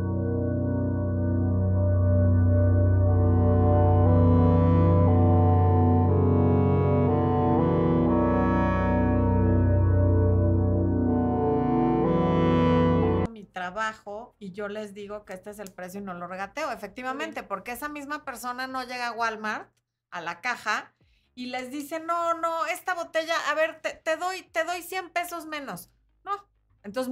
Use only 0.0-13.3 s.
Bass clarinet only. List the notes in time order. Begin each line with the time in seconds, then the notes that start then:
3.04 D3
4.06 E3
5.08 D3
6.08 C#3
7.08 D3
7.58 E3
8.08 F#3
11.05 D3
12.04 E3
13.03 D3